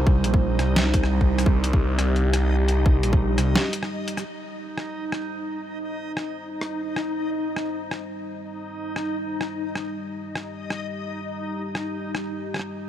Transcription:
0.00 0.23 C2 loud
0.00 4.21 G3 medium
0.00 4.21 D#4 medium
0.00 4.24 D#4 medium
0.00 1.45 C5 loud
0.07 kick loud
0.24 0.58 A#1 loud
0.24 closed hi-hat medium
0.34 kick loud
0.59 1.10 C2 loud
0.59 cross-stick medium
0.59 closed hi-hat medium
0.76 snare loud
0.76 closed hi-hat soft
0.94 kick loud
0.94 closed hi-hat medium
1.04 cross-stick medium
1.11 1.45 C2 loud
1.21 kick medium
1.38 cross-stick medium
1.38 closed hi-hat medium
1.38 shaker soft
1.46 1.97 C2 loud
1.46 4.24 G4 loud
1.46 kick loud
1.64 closed hi-hat medium
1.73 kick loud
1.98 3.02 C2 loud
1.98 cross-stick medium
1.98 closed hi-hat medium
2.16 closed hi-hat soft
2.33 cross-stick medium
2.33 closed hi-hat medium
2.68 closed hi-hat medium
2.86 kick loud
3.03 3.37 A#1 loud
3.03 closed hi-hat medium
3.13 kick loud
3.38 3.55 C2 loud
3.38 cross-stick medium
3.38 closed hi-hat medium
3.38 shaker soft
3.56 snare loud
3.56 closed hi-hat soft
3.73 closed hi-hat medium
3.83 cross-stick medium
4.08 closed hi-hat medium
4.17 cross-stick medium
4.17 shaker soft
4.25 12.89 G3 medium
4.25 12.89 D#4 medium
4.25 9.81 C5 medium
4.78 cross-stick soft
5.12 cross-stick medium
6.17 cross-stick soft
6.61 cross-stick soft
6.96 cross-stick soft
7.56 cross-stick soft
7.91 cross-stick soft
8.96 cross-stick soft
9.41 cross-stick soft
9.75 cross-stick soft
9.83 12.89 G4 medium
10.35 cross-stick soft
10.70 cross-stick soft
11.75 cross-stick medium
12.15 cross-stick soft
12.54 cross-stick soft
12.56 cross-stick soft
12.59 cross-stick soft

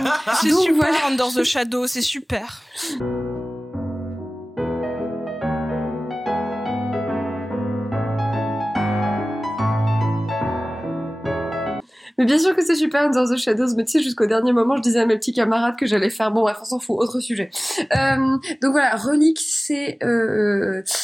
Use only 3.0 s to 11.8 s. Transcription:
3.00 3.27 B1 medium
3.00 3.27 B2 medium
3.00 4.17 B4 medium
3.34 3.57 F#3 soft
3.34 3.56 D#4 soft
3.34 3.57 F#4 soft
3.73 4.09 F#1 medium
3.73 4.09 F#2 medium
4.17 4.39 F#3 soft
4.17 4.41 D#4 soft
4.17 4.41 F#4 soft
4.57 4.93 E1 medium
4.57 4.93 E2 medium
4.57 4.84 E4 medium
4.57 4.84 G#4 medium
4.57 4.85 B4 medium
4.83 4.98 D#5 medium
4.98 5.22 G#3 soft
4.98 5.22 B3 soft
4.98 5.22 E4 soft
4.98 5.25 G#4 soft
4.98 5.25 B4 soft
4.98 5.26 E5 medium
5.27 5.41 D#5 medium
5.41 5.77 D#2 medium
5.41 5.77 D#3 medium
5.41 5.69 C#5 medium
5.69 6.08 A4 medium
5.69 6.09 B4 medium
5.69 6.10 D#5 medium
5.84 6.07 A3 soft
5.84 6.08 B3 soft
5.84 6.08 F#4 medium
6.11 6.25 F#5 medium
6.26 6.58 E2 medium
6.26 6.59 G#3 medium
6.26 6.51 B4 medium
6.26 6.51 E5 medium
6.26 6.53 G#5 medium
6.52 6.66 E5 medium
6.65 6.99 G#2 medium
6.65 7.00 B3 medium
6.65 6.93 F#5 medium
6.93 7.87 G#4 medium
6.93 7.87 B4 medium
6.93 7.90 E5 medium
7.07 7.41 F#2 medium
7.07 7.42 A3 medium
7.50 7.83 G#2 medium
7.50 7.84 B3 medium
7.92 8.27 A1 medium
7.92 8.27 A2 medium
7.92 8.17 A4 medium
7.92 8.18 C#5 medium
7.92 8.19 E5 medium
8.19 8.33 G#5 medium
8.33 8.56 G#3 soft
8.33 8.57 C#4 soft
8.33 8.56 E4 soft
8.33 8.59 C#5 medium
8.33 8.59 E5 medium
8.33 8.60 A5 medium
8.60 8.74 G#5 medium
8.75 9.10 G#1 medium
8.75 9.11 G#2 loud
8.75 9.02 F#5 loud
9.02 9.41 D5 medium
9.02 9.41 E5 medium
9.02 9.43 G#5 medium
9.17 9.40 G#3 medium
9.17 9.40 D4 medium
9.17 9.40 E4 medium
9.43 9.57 B5 loud
9.58 9.93 A1 medium
9.58 9.93 A2 medium
9.58 9.84 E5 medium
9.58 9.84 A5 medium
9.58 9.85 C#6 loud
9.87 10.00 A5 loud
10.01 10.23 E3 soft
10.01 10.24 C#4 soft
10.01 10.24 E4 soft
10.01 10.27 B5 loud
10.29 11.22 C#5 medium
10.29 11.22 E5 medium
10.29 11.25 A5 loud
10.41 10.76 E1 medium
10.41 10.76 E2 medium
10.83 11.06 E3 medium
10.83 11.06 C#4 medium
10.83 11.06 E4 medium
11.24 11.59 E1 medium
11.24 11.59 E2 medium
11.24 11.50 E4 medium
11.24 11.50 G#4 medium
11.24 11.52 C#5 loud
11.52 11.66 E5 loud
11.66 11.80 G#3 medium
11.66 11.80 C#4 medium
11.66 11.80 F#5 medium

